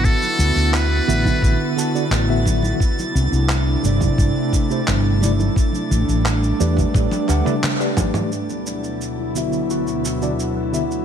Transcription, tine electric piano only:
X:1
M:4/4
L:1/16
Q:1/4=87
K:Dmix
V:1 name="Tine electric piano"
z6 [D,B,Fe]4 [D,B,Fa] [D,B,Fd] z [D,B,Fe]3 | z6 [C,A,Ed]4- [C,A,Ed] [C,A,Ec] z2 [C,A,Ed] z | z6 [A,GBd]4 [A,GBf] [A,GBd] z [A,GBd]3 | z6 [D,B,Fe]4- [D,B,Fe] [D,B,Fd] z2 [D,B,Fe] z |]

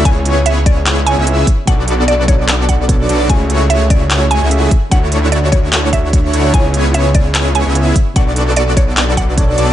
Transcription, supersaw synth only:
X:1
M:4/4
L:1/16
Q:"Swing 16ths" 1/4=148
K:Bdor
V:1 name="Supersaw synth"
[B,CEGc]8- [B,CEGc]3 [B,CEGe]3 z2 | [B,DFAd]12- [B,DFAd]2 [B,DFAd]2 | [A,EFGc]8- [A,EFGc]3 [A,EFGe]3 z2 | [A,DEFc]12- [A,DEFc]2 [A,DEFc]2 |
[B,CEGc]8- [B,CEGc]3 [B,CEGe]3 z2 | [B,DFAd]12- [B,DFAd]2 [B,DFAd]2 |]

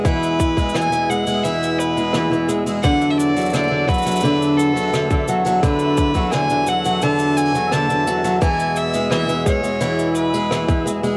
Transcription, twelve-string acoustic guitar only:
X:1
M:4/4
L:1/16
Q:1/4=86
K:Emix
V:1 name="Twelve-string acoustic guitar" clef=bass
E,3 G, E, E, G, G, E,3 G, E, E, G, G, | D,3 F, D, D, F, F, D,3 F, D, D, F, F, | D,3 F, D, D, F, F, D,3 F, D, D, F, F, | E,3 G, E, E, G, G, E,3 G, E, E, G, G, |]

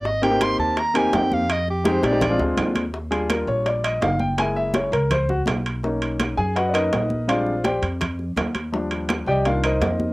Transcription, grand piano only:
X:1
M:4/4
L:1/16
Q:1/4=166
K:Eb
V:1 name="Grand piano"
z2 [B,CEG] [B,CEG]4- [B,CEG] z2 [B,CEG]6 | z4 [A,CEG] z [A,CEG] [A,CEG] z [A,CDF]6 z | z2 A2 B2 _d2 =d2 e2 f2 g2 | a2 _f2 _d2 B2 c2 _G2 z4 |
z6 [Aa]2 [^F=B^d^f]2 [^AB=d^d]6 | [Fcdf]4 [Gcdg]2 z8 z2 | z6 [Gdeg]2 [Ff]2 [EBce]6 |]
V:2 name="Grand piano"
z16 | z16 | z2 [G,DF]12- [G,DF]2 | [A,B,_F]6 z8 z2 |
[^A,_D^D]6 z4 [A,_D^D]2 z4 | [G,A,CD]2 z12 z2 | [F,G,D]8 [E,B,D]2 z6 |]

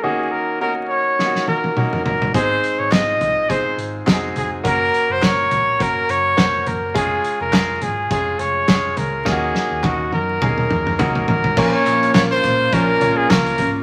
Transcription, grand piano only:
X:1
M:4/4
L:1/8
Q:"Swing 16ths" 1/4=104
K:Bbm
V:1 name="Grand piano"
[B,DEG]2 [B,DEG]2 [B,DEFG]2 [B,DEG]2 | [A,CEA]2 [A,CEF]2 [A,CEA]2 [A,CEGA]2 | [B,DGB]2 [B,DGB]2 [B,DGB]2 [B,DGc]2 | [A,DFA]2 [A,DFA]2 [A,DFA]2 [A,DFA]2 |
[B,DEFG]2 [B,DEG]2 [B,DEA]2 [B,DEG]2 | [B,DFBd]2 [B,DFBf]2 [B,DFBd] [B,DFBd] [B,DFBd]2 |]
V:2 name="Grand piano" clef=bass
E,3 z4 z | A,,3 z4 z | z8 | z8 |
E,3 z4 z | B,,3 z4 z |]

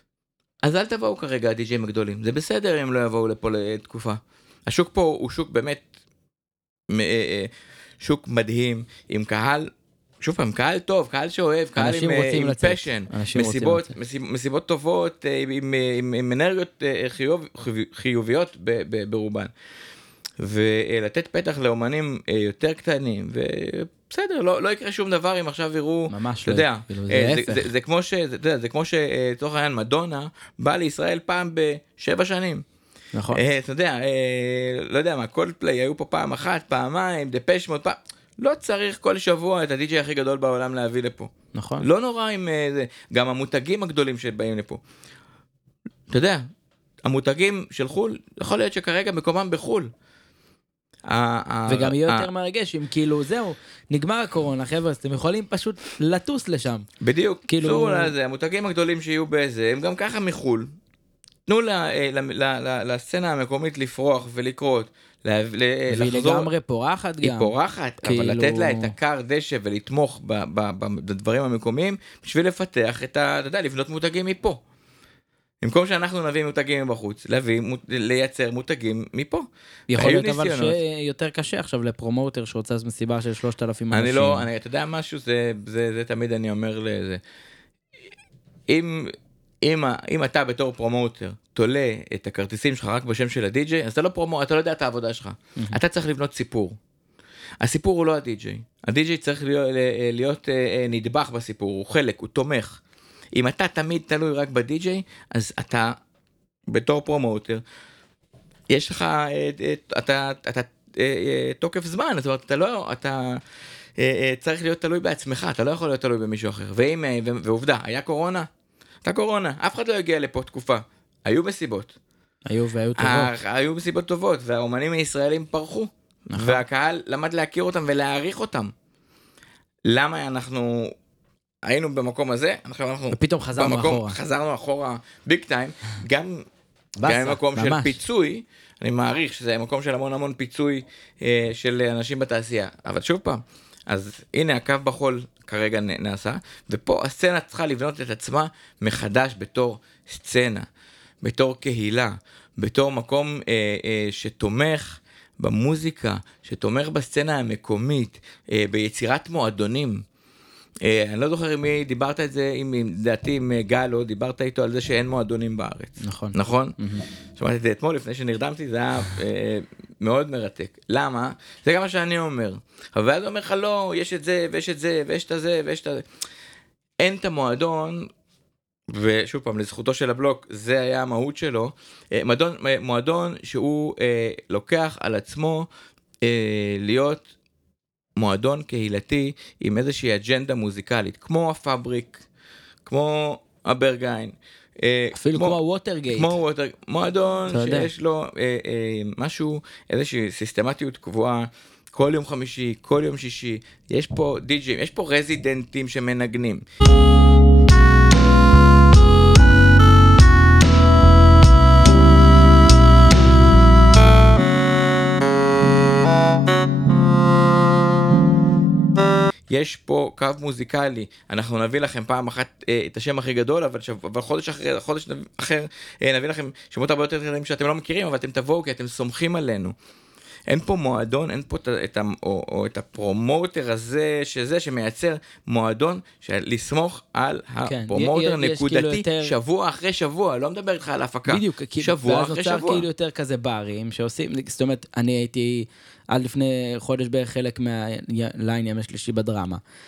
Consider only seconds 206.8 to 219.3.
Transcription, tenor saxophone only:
X:1
M:6/8
L:1/8
Q:3/8=48
K:C#phr
V:1 name="Tenor saxophone"
G z F ^E2 G | B A F E3- | E4- E A, | F,2 C,2 E, F, |
^E,4 z =G, |]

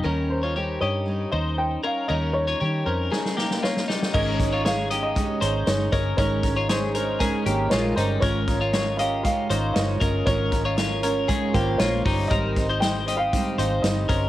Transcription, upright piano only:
X:1
M:4/4
L:1/16
Q:1/4=118
K:Ebmix
V:1 name="Upright piano"
B2 c4 d4 e2 g2 f2 | e2 d4 c2 B4 d4 | e4 f3 e4- e d2 d2 | d4 c4 B4 d2 c2 |
d6 f2 f4 e4 | d8 z4 d4 | e4 g3 f4- f e4 |]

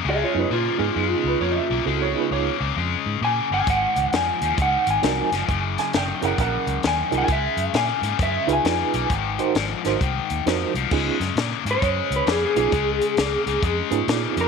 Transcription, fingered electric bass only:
X:1
M:4/4
L:1/8
Q:"Swing" 1/4=133
K:Dbmix
V:1 name="Fingered electric bass" clef=bass
D,, G,, B,, A,, G,, D,, F,, C,, | D,,2 D,, D,, F,, A,, B,, =G,,, | A,,, D,, F,, E,, D,, A,,, =C,, G,,, | G,,,2 G,,, G,,, B,,, D,, E,, =C,, |
D,, G,, B,, A,, G,, D,, F,, C,, | A,,,2 A,,, A,,, =C,, E,, F,, C,, | D,, G,, B,, A,, G,, D,, F,, C,, | D,,2 D,, D,, F,, A,, B,, F,, |]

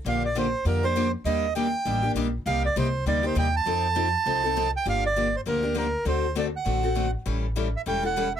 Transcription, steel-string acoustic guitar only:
X:1
M:4/4
L:1/8
Q:"Swing" 1/4=200
K:Fmix
V:1 name="Steel-string acoustic guitar"
[D,F,B,DG] z [D,F,B,DG] z [D,F,B,DG] [B,DG] [D,F,B,DG] z | [E,G,B,DG] z [E,G,B,DG] z [E,G,B,DG] [B,DG] [E,G,B,DG] z | [C,G,B,EG] z [C,G,B,EG] z [C,G,B,EG] [B,EG] [C,G,B,EG] z | [F,CEA] z [F,CEA] z [F,CEA] [CEA] [F,CEA] z |
[K:Dphr] [D,F,B,DG] z [D,F,B,DG] z [D,F,B,DG] [B,DG] [D,F,B,DG] z | [D,A,C^FA] z [D,A,CFA] z [D,A,CFA] [CFA] [D,A,CFA] z | [=E,G,^C=EA] z [E,G,CEA] z [E,G,CEA] [CEA] [E,G,CEA] z |]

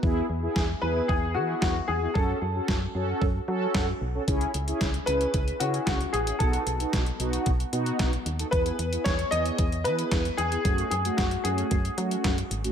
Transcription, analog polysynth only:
X:1
M:4/4
L:1/16
Q:1/4=113
K:E
V:1 name="Analog polysynth"
[B,EG]2 z [B,EG]2 z [B,EG]2 z2 [B,EG]3 z2 [B,EG] | [CFA]2 z [CFA]2 z [CFA]2 z2 [CFA]3 z2 [CFA] | [CEG]2 z [CEG]2 z [CEG]2 z2 [CEG]3 z2 [CEG] | [B,DF]2 z [B,DF]2 z [B,DF]2 z2 [B,DF]3 z2 [B,DA] |
[B,EG]2 z [B,EG]2 z [B,EG]2 z2 [B,EG]3 z2 [B,EG] | [A,CF]2 z [A,CF]2 z [A,CF]2 z2 [A,CF]3 z2 [A,CF] |]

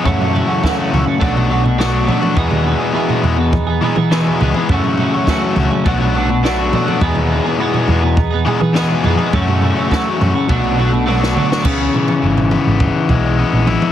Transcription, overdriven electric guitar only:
X:1
M:4/4
L:1/16
Q:1/4=103
K:E
V:1 name="Overdriven electric guitar"
[F,,C,F,A,CF]3 [F,A,CF] [F,,C,F,A,CF]2 [F,A,CF]2 [B,,F,B,=DF]2 [F,B,DF]2 [B,,F,B,DF] [B,DF] [F,B,DF] [B,DF] | [E,,B,,E,G,B,G]3 [E,G,B,G] [E,,B,,E,G,B,G]2 [E,G,B,G]3 z [E,G,B,G]2 [E,,B,,E,G,B,G] [E,G,B,G] [E,G,B,G] [E,G,B,G] | [F,,C,F,A,CF]3 [F,A,CF] [F,,C,F,A,CF]2 [F,A,CF]2 [B,,F,B,=DF]2 [F,B,DF]2 [B,,F,B,DF] [B,DF] [F,B,DF] [B,DF] | [E,,B,,E,G,B,G]3 [E,G,B,G] [E,,B,,E,G,B,G]2 [E,G,B,G]3 z [E,G,B,G]2 [E,,B,,E,G,B,G] [E,G,B,G] [E,G,B,G] [E,G,B,G] |
[F,,C,F,A,CF]3 [F,A,CF] [F,,C,F,A,CF]2 [F,A,CF]2 [B,,F,B,=DF]2 [F,B,DF]2 [B,,F,B,DF] [B,DF] [F,B,DF] [B,DF] | C,2 E,2 E,2 B,2 E,2 G,2 B,2 E2 |]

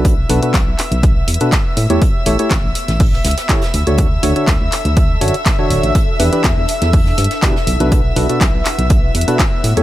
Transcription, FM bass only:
X:1
M:4/4
L:1/16
Q:1/4=122
K:Bm
V:1 name="FM bass" clef=bass
B,,,2 B,,, z B,,, B,,, z B,,,3 E,, z3 A,, E,, | z2 A,,, z A,,, A,,, z A,,,3 C,, z3 D,, D,,- | D,,2 D,, z D,, D,, z D,,3 F,, z3 D,,, A,,, | z2 E,, z E,, E,, z E,,3 G,, z3 B,,, B,,,- |
B,,,2 B,,, z B,,, B,,, z B,,,3 E,, z3 A,, E,, |]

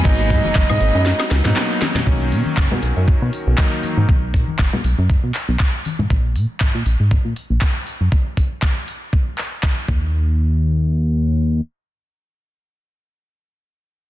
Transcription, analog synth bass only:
X:1
M:4/4
L:1/16
Q:"Swing 16ths" 1/4=119
K:Cblyd
V:1 name="Analog synth bass" clef=bass
A,,,2 A,, G,,, G,,, A,, A,,, G,,2 z D,, A,, z4 | =B,,,2 =B,, z ^F,,, B,, B,,, ^F,,2 B,, z B,,, z3 A,, | =B,,,2 =B,, ^F,,, F,,, B,, B,,, ^F,,2 B,, z B,,, z3 A,, | B,,,2 B,, z A,,, B,, B,,, A,,2 B,, z B,,, z3 G,, |
z12 z2 E,,2- | E,,12 z4 | z16 |]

